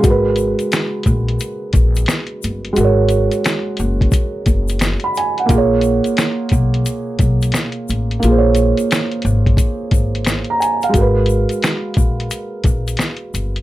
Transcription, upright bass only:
X:1
M:4/4
L:1/16
Q:"Swing 16ths" 1/4=88
K:G#dor
V:1 name="Upright bass" clef=bass
G,,,3 z3 A,,,2 z2 A,,,2 z2 =G,,,2 | G,,,3 z3 F,,,2 z2 F,,,3 z3 | A,,,3 z3 B,,,2 z2 B,,,2 z2 =A,,,2 | A,,,3 z3 G,,,2 z2 G,,,3 z3 |
G,,,3 z3 A,,,2 z2 A,,,2 z2 =G,,,2 |]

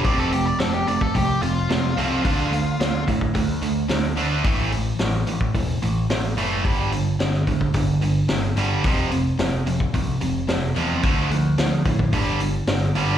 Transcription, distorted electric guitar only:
X:1
M:4/4
L:1/8
Q:1/4=109
K:Flyd
V:1 name="Distorted electric guitar" clef=bass
[F,A,C] [F,A,] [F,A,] [F,A,] [F,A,] [F,A,] [F,A,] [F,A,C] | [D,A,D] [D,A,] [D,A,] [D,A,] [D,A,] [D,A,] [D,A,] [D,A,D] | [A,,E,A,] [A,,E,] [A,,E,] [A,,E,] [A,,E,] [A,,E,] [A,,E,] [A,,E,A,] | [G,,D,G,] [G,,D,] [G,,D,] [G,,D,] [G,,D,] [G,,D,] [G,,D,] [G,,D,G,] |
[F,,C,F,] [F,,C,] [F,,C,] [F,,C,] [F,,C,] [F,,C,] [F,,C,] [F,,C,F,] | [D,F,A,] [D,F,] [D,F,] [D,F,] [G,,D,G,] [G,,D,] [G,,D,] [G,,D,G,] |]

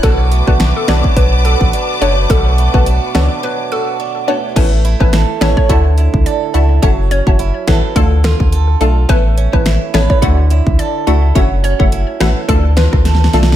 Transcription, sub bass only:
X:1
M:4/4
L:1/16
Q:"Swing 16ths" 1/4=106
K:Bdor
V:1 name="Sub bass" clef=bass
B,,,3 B,,,2 z B,,, z B,,,3 A,,, z2 F,,,2 | B,,,3 B,,,2 z C,, z8 z | A,,,3 A,,,2 z A,,, z D,,3 C,, z2 C,,2 | F,,,3 F,,,2 z A,,, z D,,3 D,,3 B,,,2 |
A,,,3 A,,,2 z A,,, z D,,3 C,, z2 C,,2 | F,,,3 F,,,2 z A,,, z D,,3 D,,3 B,,,2 |]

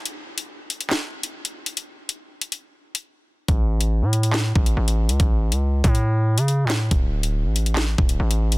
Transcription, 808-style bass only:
X:1
M:4/4
L:1/16
Q:1/4=140
K:Aphr
V:1 name="808-style bass" clef=bass
z16 | z16 | A,,,4- A,,, A,,4- A,, A,,,2 A,,,3 ^C,, | A,,,3 ^C,,3 A,,4- A,, ^C,2- C,/2 A,,2- A,,/2 |
D,,,4- D,,, A,,,4- A,,, D,,,2 A,,,4 |]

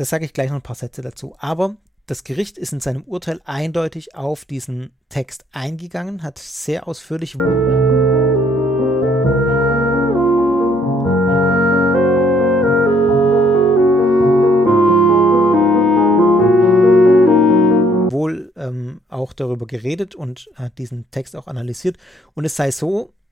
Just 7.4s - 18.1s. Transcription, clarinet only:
X:1
M:4/4
L:1/16
Q:1/4=67
K:Gblyd
V:1 name="Clarinet"
=A4 =G3 A B4 F3 z | B4 c3 B A4 G4 | F4 E3 F G4 E3 z |]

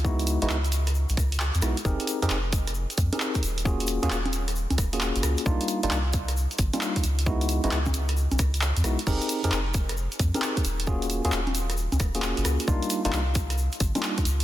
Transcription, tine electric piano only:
X:1
M:4/4
L:1/16
Q:"Swing 16ths" 1/4=133
K:Cm
V:1 name="Tine electric piano"
[A,_CE_F_G]3 [A,CEFG] z8 z2 [A,CEFG] z | [CEGAB]3 [CEGAB] z6 z [CEGAB]3 z2 | [B,_DF_GA]3 [B,DFGA] z6 z [B,DFGA]4- [B,DFGA] | [G,B,DEF]3 [G,B,DEF] z6 z [G,B,DEF]3 z2 |
[A,_CE_F_G]3 [A,CEFG] z8 z2 [A,CEFG] z | [CEGAB]3 [CEGAB] z6 z [CEGAB]3 z2 | [B,_DF_GA]3 [B,DFGA] z6 z [B,DFGA]4- [B,DFGA] | [G,B,DEF]3 [G,B,DEF] z6 z [G,B,DEF]3 z2 |]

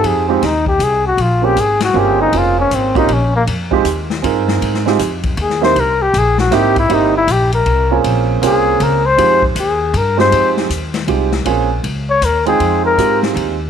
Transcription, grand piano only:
X:1
M:3/4
L:1/8
Q:"Swing" 1/4=158
K:Fm
V:1 name="Grand piano"
[CEFGA] [A,CEFG] z4 | z [B,CDFA] z2 [B,CDFA]2 | [B,CDFA]3 [B,CDFG] z2 | z [A,CEFG] z2 [CEFAB]2- |
[CEFAB] [A,CEFG] z3 [B,CE=EG] | z4 [B,C^D=EG] z | [B,C^D=EG] z4 [B,C_DFA]- | [B,CDFA]2 [B,CDFA]3 z |
[A,CEFG] z4 [A,CEFG]- | [A,CEFG]2 z2 [A,CEFG] z | [B,CDFA] z4 [A,CEFg]- | [A,CEFg]2 [A,CEFG]3 z |]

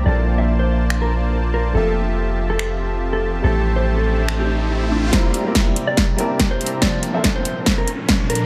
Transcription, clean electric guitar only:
X:1
M:4/4
L:1/16
Q:"Swing 16ths" 1/4=142
K:Cmix
V:1 name="Clean electric guitar"
d2 z e z c2 z2 B z4 B z | A2 z4 z A2 z4 A2 z | A2 z c z A2 z2 G z4 D z | c2 z4 z d2 z4 c2 z |
d2 z e z c2 z2 B z4 B z |]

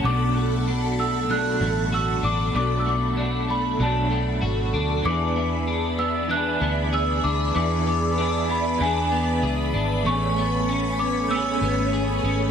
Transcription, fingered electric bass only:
X:1
M:4/4
L:1/8
Q:1/4=96
K:Emix
V:1 name="Fingered electric bass" clef=bass
B,,,4- B,,, A,,,2 A,,, | B,,,4 B,,,2 G,,, D,, | E,,4- E,, D,,2 D,, | E,,4 E,,2 C,, G,,, |
A,,,4- A,,, G,,,2 G,,, |]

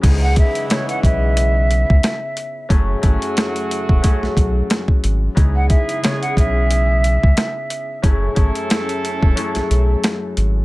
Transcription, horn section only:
X:1
M:4/4
L:1/8
Q:"Swing 16ths" 1/4=90
K:C#m
V:1 name="Horn section"
[E,G,B,E]6- [E,G,B,E] z | [F,A,CF]6- [F,A,CF] z | [G,EG]6- [G,EG] z | [A,CEA]6- [A,CEA] z |]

